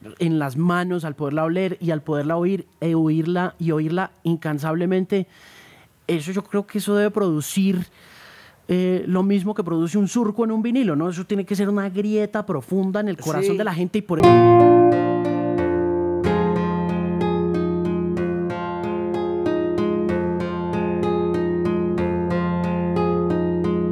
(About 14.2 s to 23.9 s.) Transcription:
14.20 14.91 F3 medium
14.20 16.21 F4 medium
14.26 15.57 A#2 medium
14.60 15.23 D4 soft
14.92 16.19 F3 medium
15.25 16.19 D4 soft
15.58 16.22 F2 medium
16.24 18.16 F2 medium
16.24 16.55 F3 soft
16.24 16.89 G#3 soft
16.24 17.54 D#4 soft
16.24 17.20 G#4 medium
16.56 18.49 F3 soft
16.89 17.85 G#3 soft
17.21 19.14 G#4 soft
17.54 18.20 D#4 soft
17.85 18.83 G#3 soft
18.17 20.08 F2 medium
18.50 20.40 F3 medium
18.83 19.77 G#3 soft
19.14 21.03 G#4 soft
19.46 20.12 D#4 soft
19.78 20.73 G#3 soft
20.09 21.97 F2 medium
20.40 22.30 F3 medium
20.73 21.65 G#3 medium
21.03 22.96 G#4 medium
21.34 22.01 D#4 medium
21.65 22.62 G#3 soft
21.98 23.92 F2 medium
22.30 23.92 F3 medium
22.64 23.63 G#3 soft
22.96 23.92 G#4 soft
23.30 23.92 D#4 soft
23.64 23.92 G#3 soft

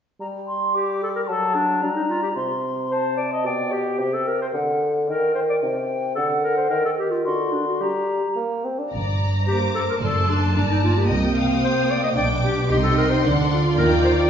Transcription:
0.20 1.30 G3 soft
0.20 0.26 A#5 soft
0.47 0.76 C6 soft
0.74 1.00 G4 soft
0.74 1.29 D6 soft
1.03 1.09 A4 soft
1.16 1.22 A#4 soft
1.27 1.84 F#3 soft
1.27 1.56 A4 soft
1.27 1.83 A5 soft
1.55 1.83 D4 soft
1.81 2.35 G3 soft
1.81 1.89 D4 soft
1.81 2.36 A#5 soft
1.96 2.02 D#4 soft
2.09 2.22 F4 soft
2.23 2.29 G4 soft
2.36 3.47 C3 soft
2.36 2.94 C6 soft
2.91 3.17 C5 soft
2.91 3.49 A5 soft
3.17 3.31 D5 soft
3.33 3.46 D#5 soft
3.45 4.01 B2 soft
3.45 3.74 D5 medium
3.45 3.99 G5 soft
3.72 4.00 G4 soft
3.99 4.53 C3 soft
3.99 4.15 G4 medium
3.99 4.56 G5 soft
4.14 4.29 A4 medium
4.27 4.41 A#4 soft
4.42 4.48 C5 soft
4.54 5.10 D3 soft
4.54 5.11 F#5 soft
5.08 5.64 D#3 soft
5.08 5.33 A#4 soft
5.08 5.62 G5 soft
5.34 5.41 C5 soft
5.49 5.55 D5 soft
5.63 6.18 C3 soft
5.63 6.15 G5 soft
6.16 6.69 D3 soft
6.16 6.28 A4 medium
6.16 6.69 F#5 soft
6.43 6.56 A#4 soft
6.57 6.70 C5 soft
6.70 7.27 D#3 soft
6.70 6.83 A#4 medium
6.70 7.00 G5 soft
6.85 6.91 A4 soft
6.98 7.12 G4 soft
7.11 7.24 F4 soft
7.25 7.80 D3 soft
7.25 7.54 F#4 soft
7.25 7.84 C6 soft
7.52 7.66 D4 soft
7.67 7.82 F#4 soft
7.80 8.21 G3 soft
7.80 8.37 G4 soft
7.80 8.66 A#5 soft
8.36 8.66 A#3 soft
8.65 8.80 C4 soft
8.79 8.93 D4 soft
8.92 9.44 G1 soft
8.92 9.98 G2 soft
8.92 9.43 D5 soft
8.92 9.98 A#5 soft
8.92 9.44 A#5 soft
9.47 9.98 A#3 soft
9.47 9.60 G4 soft
9.47 10.02 C5 soft
9.47 10.02 D6 soft
9.75 9.81 A4 soft
9.90 9.95 A#4 soft
10.02 10.52 F#1 soft
10.02 10.55 F#2 soft
10.02 10.56 A3 soft
10.02 10.32 A4 soft
10.02 10.54 D5 soft
10.02 11.10 A5 soft
10.02 10.55 C6 soft
10.30 10.56 D4 soft
10.55 11.06 G1 soft
10.55 11.09 G2 soft
10.55 12.13 A#3 soft
10.55 10.62 D4 soft
10.55 11.08 D5 soft
10.55 11.09 A#5 soft
10.71 10.83 D#4 soft
10.84 10.99 F4 soft
10.98 11.10 G4 soft
11.09 11.59 C2 soft
11.09 12.17 C3 soft
11.09 11.35 D#5 soft
11.09 12.14 G5 soft
11.09 12.16 D#6 soft
11.37 12.15 F5 soft
11.63 11.93 C5 medium
11.91 12.03 D5 medium
12.04 12.10 D#5 medium
12.16 12.67 B1 soft
12.16 12.70 B2 soft
12.16 12.70 D4 medium
12.16 12.29 D5 medium
12.16 12.69 G5 soft
12.16 12.69 D6 soft
12.44 12.70 G4 medium
12.70 13.21 C2 soft
12.70 13.24 C3 soft
12.70 13.25 D#4 medium
12.70 12.77 G4 medium
12.70 13.24 D#5 soft
12.70 13.23 G5 soft
12.70 13.79 C6 soft
12.83 12.96 A4 medium
12.97 13.11 A#4 medium
13.10 13.24 C5 medium
13.24 13.75 D2 soft
13.24 13.79 D3 soft
13.24 13.51 D4 soft
13.24 14.29 D5 soft
13.24 13.50 F#5 soft
13.51 14.29 F4 medium
13.51 13.59 F#5 soft
13.77 14.29 D#2 soft
13.77 14.29 D#3 soft
13.77 13.90 A#4 medium
13.77 14.29 G5 soft
13.77 14.29 A#5 soft
14.05 14.11 C5 soft
14.19 14.29 D5 soft

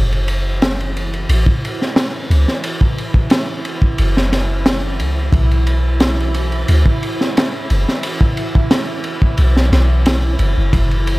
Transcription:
0.00 1.26 F#1 medium
0.00 11.18 E3 medium
0.00 11.18 E4 medium
0.12 ride soft
0.28 ride medium
0.62 snare loud
0.62 ride medium
0.80 ride soft
0.97 ride medium
1.13 ride soft
1.29 1.45 A1 medium
1.29 ride medium
1.46 kick medium
1.65 ride medium
1.82 snare soft
1.96 snare loud
1.96 ride medium
2.30 2.46 C#2 medium
2.30 ride medium
2.48 snare soft
2.63 ride medium
2.81 kick medium
2.98 ride medium
3.14 kick medium
3.30 snare loud
3.30 ride medium
3.65 ride medium
3.82 kick medium
3.98 5.01 F#1 medium
3.98 ride medium
4.17 snare soft
4.32 snare soft
4.32 ride medium
4.66 snare loud
4.66 ride medium
5.00 5.30 C#2 loud
5.00 ride medium
5.32 6.65 B1 loud
5.32 kick loud
5.32 ride medium
5.51 ride soft
5.67 ride medium
6.00 snare loud
6.00 ride medium
6.20 ride soft
6.34 ride medium
6.52 ride soft
6.68 6.84 D2 medium
6.68 ride medium
6.86 kick medium
7.03 ride medium
7.21 snare soft
7.37 snare loud
7.37 ride medium
7.70 7.86 F#1 medium
7.70 ride medium
7.88 snare soft
8.03 ride medium
8.21 kick medium
8.37 ride medium
8.55 kick medium
8.71 snare loud
8.71 ride medium
9.04 ride medium
9.22 kick medium
9.37 9.71 B1 medium
9.37 ride medium
9.57 snare soft
9.72 10.36 B1 medium
9.72 snare soft
9.72 ride medium
10.06 snare loud
10.06 ride medium
10.39 10.55 F#1 medium
10.39 ride medium
10.57 10.71 F#1 medium
10.73 11.18 F#1 medium
10.73 kick loud
10.73 ride medium
10.91 ride soft
11.07 ride medium

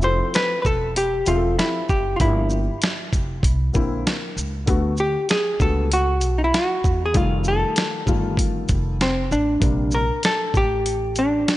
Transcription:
0.00 0.19 F1 loud
0.00 0.91 F3 medium
0.00 0.91 C4 medium
0.00 shaker soft
0.04 0.92 E4 medium
0.04 0.92 A4 medium
0.04 0.35 C5 loud
0.34 0.59 B4 loud
0.34 snare loud
0.34 closed hi-hat medium
0.62 1.23 E1 medium
0.62 0.97 A4 loud
0.62 0.66 B4 medium
0.62 kick medium
0.62 shaker medium
0.96 1.29 G4 medium
0.96 closed hi-hat loud
1.26 1.55 E1 medium
1.26 1.74 F3 medium
1.26 1.74 C4 medium
1.26 1.58 F4 medium
1.26 1.36 G#4 medium
1.26 1.74 E5 medium
1.26 closed hi-hat medium
1.26 shaker medium
1.35 1.78 A4 medium
1.59 1.90 E4 medium
1.59 snare loud
1.59 closed hi-hat medium
1.89 2.17 F#1 loud
1.89 2.16 G4 medium
1.89 kick medium
1.89 shaker soft
2.16 2.67 G1 loud
2.16 2.58 F3 medium
2.16 2.59 A#3 medium
2.16 2.20 F4 medium
2.16 kick loud
2.16 closed hi-hat medium
2.21 2.59 D4 medium
2.21 4.02 E4 medium
2.21 2.60 G4 medium
2.50 shaker soft
2.82 snare loud
2.82 closed hi-hat medium
3.13 3.45 F1 medium
3.13 kick medium
3.13 closed hi-hat medium
3.13 shaker medium
3.43 3.71 C2 medium
3.43 kick medium
3.43 closed hi-hat medium
3.73 4.03 A#1 medium
3.73 4.13 D3 medium
3.73 4.13 A#3 medium
3.73 4.13 C4 medium
3.73 4.14 E4 medium
3.73 kick medium
3.73 shaker soft
4.07 snare loud
4.07 closed hi-hat medium
4.37 4.64 C#2 medium
4.37 shaker medium
4.66 5.14 D2 loud
4.66 4.91 D3 medium
4.66 4.91 A3 medium
4.66 4.92 B3 medium
4.66 4.92 F#4 medium
4.66 kick loud
4.66 closed hi-hat medium
4.97 5.30 G4 medium
4.97 shaker soft
5.29 5.61 G#4 medium
5.29 snare loud
5.29 closed hi-hat medium
5.59 6.22 C#2 medium
5.59 5.84 D3 medium
5.59 5.84 A3 medium
5.59 5.85 B3 medium
5.59 5.85 F#4 medium
5.59 5.93 A4 medium
5.59 kick medium
5.59 shaker medium
5.92 6.39 F#4 medium
5.92 closed hi-hat loud
6.21 6.50 B1 medium
6.21 closed hi-hat medium
6.21 shaker soft
6.38 6.42 D#4 medium
6.44 6.54 E4 medium
6.54 7.05 F#4 medium
6.54 snare loud
6.54 closed hi-hat medium
6.84 7.12 E2 medium
6.84 kick medium
6.84 shaker soft
7.06 7.17 G#4 medium
7.13 7.62 F1 loud
7.13 8.02 D#3 medium
7.13 8.03 G3 medium
7.13 8.03 A3 medium
7.13 8.04 F4 medium
7.13 7.47 F4 medium
7.13 kick loud
7.13 closed hi-hat medium
7.44 8.29 A4 medium
7.44 shaker soft
7.76 snare loud
7.76 closed hi-hat medium
8.06 8.65 G1 loud
8.06 8.95 D#3 medium
8.06 8.95 G3 medium
8.06 8.96 A3 medium
8.06 8.96 F4 medium
8.06 kick medium
8.06 shaker medium
8.29 8.66 G4 medium
8.37 kick medium
8.37 closed hi-hat loud
8.69 9.27 F1 medium
8.69 kick medium
8.69 closed hi-hat soft
8.69 shaker medium
9.01 9.32 C4 medium
9.01 snare loud
9.01 closed hi-hat medium
9.31 9.59 A1 medium
9.31 9.95 D4 medium
9.31 shaker soft
9.60 10.09 A#1 loud
9.60 10.00 C3 medium
9.60 10.00 G3 medium
9.60 10.01 A#3 medium
9.60 10.01 D4 medium
9.60 kick loud
9.60 closed hi-hat medium
9.91 10.25 A#4 medium
9.91 shaker soft
10.23 10.56 A4 loud
10.23 snare loud
10.23 closed hi-hat medium
10.54 11.43 A1 medium
10.54 11.20 G4 loud
10.54 kick medium
10.54 shaker medium
10.86 closed hi-hat medium
11.16 11.56 D4 medium
11.16 closed hi-hat medium
11.16 shaker soft
11.48 snare loud
11.48 closed hi-hat medium

